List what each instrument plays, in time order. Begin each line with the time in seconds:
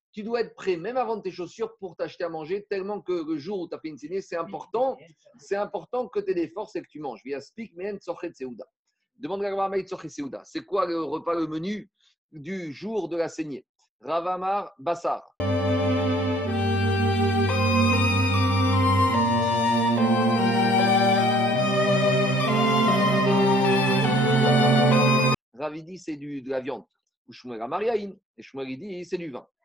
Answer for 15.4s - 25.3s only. Already playing: cello G2, viola C4, violin A4 D5
16.49 cello G2, viola A#3, violin G4 G5
17.47 viola A#3, violin C5 D#6
17.91 viola C4, violin A#4
18.33 violin D6
18.73 violin C6
19.13 cello A#2, viola A#3, violin D5 A#5
19.96 viola A3, violin C5 G5
20.38 viola G3, violin A#4
20.79 violin D5
21.18 violin D#5
21.58 cello C3, viola G3, violin D#5
22.39 violin D6
22.47 viola A3, violin F5 C6
22.87 viola G3, violin D#5
23.26 viola G3, violin G4 A#5
23.64 violin A5
24.03 viola A3, violin A4 F#5
24.46 violin D5
24.91 violin C5 D#6